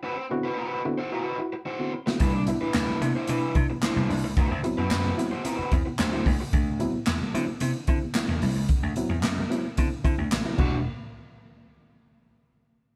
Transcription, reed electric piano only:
\new Staff \with { instrumentName = "Reed electric piano" } { \time 4/4 \key d \major \tempo 4 = 111 r8 <d b c' e' fis'>16 <e' fis'>16 r8 <d b c' e' fis'>16 r16 <e' fis'>16 r16 <e' fis'>16 r8 <d b c' e' fis'>16 r16 <d b c' e' fis'>16 | <c g>16 r16 <b d' e'>16 <d' e'>16 r8 <b d' e'>16 r16 <d' e'>16 <c g>16 <d' e'>16 r16 <d' e'>16 <c g>16 <d' e'>16 r16 | d16 r16 <fis b c' e'>16 <c' e'>16 r8 <fis b c' e'>16 r16 <c' e'>16 d16 <c' e'>16 r16 d16 <fis b c' e'>16 <c' e'>16 r16 | d16 r16 <fis b c' e'>16 <c' e'>16 r8 <fis b c' e'>16 r16 <c' e'>16 d16 <c' e'>16 r16 <c' e'>16 d16 <c' e'>16 r16 |
d16 r16 <fis b c' e'>16 <c' e'>16 r8 <fis b c' e'>16 r16 <c' e'>16 d16 <c' e'>16 r8 <fis b c' e'>16 <g d' fis'>8 | r1 | }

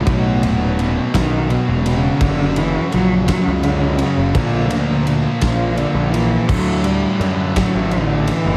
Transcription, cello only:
\new Staff \with { instrumentName = "Cello" } { \clef bass \time 6/8 \key d \major \tempo 4. = 56 a,4 r8 dis8 b,8 cis8 | d8 e8 fis8 fis8 d8 cis8 | d4 r8 f8 d8 e8 | fis8 g8 r8 fis8 d8 e8 | }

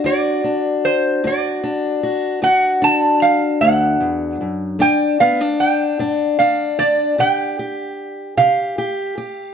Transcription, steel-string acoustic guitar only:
\new Staff \with { instrumentName = "Steel-string acoustic guitar" } { \time 12/8 \key d \mixolydian \tempo 4. = 50 << { fis'8 d'4 fis'8 d'8 fis'8 fis'8 d'2~ d'8 | d'8 b16 d'8. d'8 d'8 d'8 g'8 g'4 g'8 g'8 g'8 | } \\ { d,4 r8 d,4 r8 d,4 r8 d,8 e,8 fis,8 | g,4 r8 g,4 r8 c4 r8 c4 r8 | } >> }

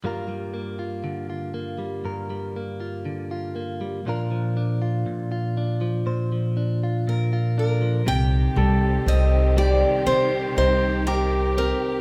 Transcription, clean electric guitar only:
\new Staff \with { instrumentName = "Clean electric guitar" } { \time 4/4 \key g \minor \tempo 4 = 60 << { <g bes f' bes'>8 bes16 f'8 f'16 bes8 bes'8 bes16 f'8 f'16 bes8 | <f d' f' bes'>8 d'16 f'8 f'16 d'8 c''8 d'16 f'8 f'16 d'8 | r4 c'4 c'8 ees'8 g'8 c'8 | } \\ { g,16 g8. d8. g16 g,16 g8. d8. g16 | bes,16 f8. bes,8. f16 bes,16 f8. bes,8. f16 | c8 g4 g2~ g8 | } >> }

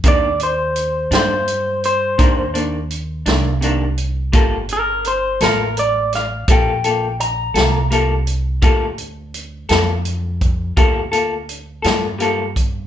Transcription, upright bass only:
\new Staff \with { instrumentName = "Upright bass" } { \clef bass \time 12/8 \key g \minor \tempo 4. = 56 ees,4. g,4. ees,4. c,4. | g,,4. a,,4. bes,,4. c,4. | d,4. f,4. d,4. g,4. | }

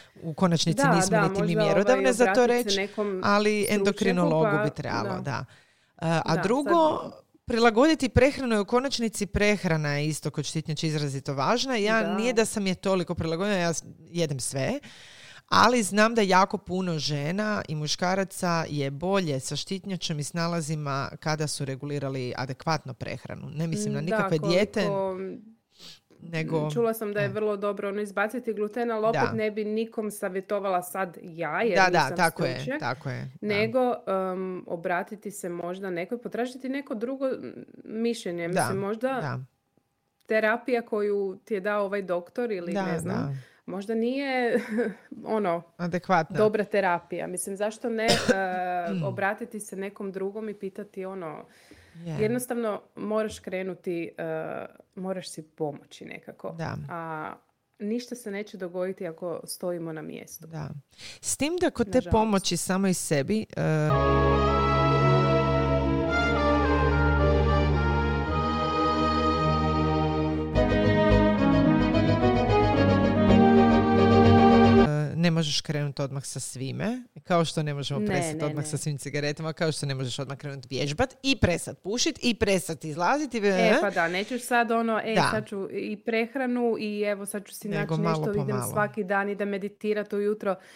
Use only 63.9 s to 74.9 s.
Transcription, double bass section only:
\new Staff \with { instrumentName = "Double bass section" } { \clef bass \time 4/4 \key gis \minor \tempo 4 = 110 cis,1 | d,1 | dis,2 dis,4.~ dis,16 r16 | gis,,16 gis,,16 gis,,16 r16 gis,,16 r16 gis,,16 gis,,16 r16 gis,,16 gis,,16 gis,,16 gis,,16 gis,,16 gis,,16 gis,,16 |
g,,16 g,,16 g,,16 r16 g,,16 r16 g,,16 g,,16 r16 g,,16 g,,16 g,,16 g,,16 g,,16 g,,16 g,,16 | }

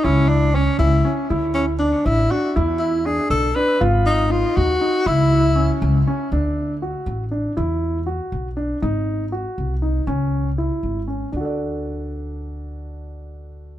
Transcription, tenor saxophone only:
\new Staff \with { instrumentName = "Tenor saxophone" } { \time 5/8 \key d \lydian \tempo 4 = 120 cis'8 d'8 cis'8 e'8. r16 | r8 cis'8 d'8 e'8 fis'8 | r8 e'8 gis'8 a'8 b'8 | r8 dis'8 f'8 fis'4 |
e'4. r4 | r2 r8 | r2 r8 | r2 r8 |
r2 r8 | r2 r8 | r2 r8 | }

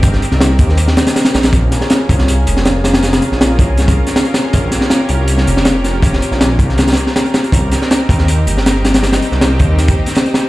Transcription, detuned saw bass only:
\new Staff \with { instrumentName = "Detuned saw bass" } { \clef bass \time 4/4 \key bes \dorian \tempo 4 = 160 g,,8 r16 c,8. ees,4 r4 bes,,8 | bes,,8 r4 c,4 f,,4.~ | f,,8 r16 bes,,8. c,4 r4. | bes,,8 r4 c,4 f,,4.~ |
f,,8 r16 bes,,8. c,4 r4. | c,8 r4 ees,4 g,,4.~ | g,,8 r16 c,8. ees,4 r4. | }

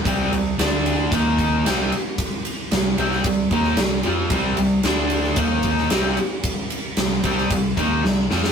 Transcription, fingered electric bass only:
\new Staff \with { instrumentName = "Fingered electric bass" } { \clef bass \time 4/4 \key c \minor \tempo 4 = 113 c,8 c,8 d,4 ees,4 c,8 r8 | r4 c,8 c,8 c,8 ees,8 c,8 f,8 | c,8 c,8 d,4 ees,4 c,8 r8 | r4 c,8 c,8 c,8 ees,8 c,8 f,8 | }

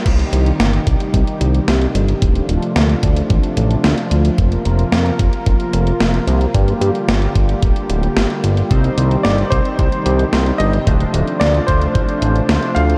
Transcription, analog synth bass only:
\new Staff \with { instrumentName = "Analog synth bass" } { \clef bass \time 4/4 \key c \dorian \tempo 4 = 111 c,8 c,8 g,,8 c,8 c,8 c,8 c,8 g,,8 | d,,8 d,,8 d,8 d,8 a,,8 a,,8 d,8 d,8 | f,,8 f,,8 f,8 f,,8 f,,8 f,,8 f,,8 c,8 | g,8 g,8 g,,8 g,,8 d,,8 d,,8 g,,8 g,,8 |
c,8 c,8 g,,8 c,8 c,8 c,8 c,8 g,,8 | d,,8 d,,8 d,8 d,8 a,,8 a,,8 d,8 d,8 | }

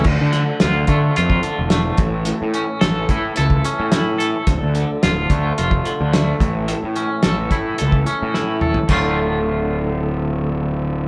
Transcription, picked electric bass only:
\new Staff \with { instrumentName = "Picked electric bass" } { \clef bass \time 4/4 \key d \minor \tempo 4 = 108 d,16 d8 r16 d,8 d8 f,8 r16 e,,8. a,,8~ | a,,16 a,8 r16 a,,8 a,8 cis,8 r16 a,4~ a,16 | d,,16 d,8 r16 d,,8 d,8 f,,8 r16 d,8. a,,8~ | a,,16 a,8 r16 a,,8 a,8 cis,8 r16 a,4~ a,16 |
d,,1 | }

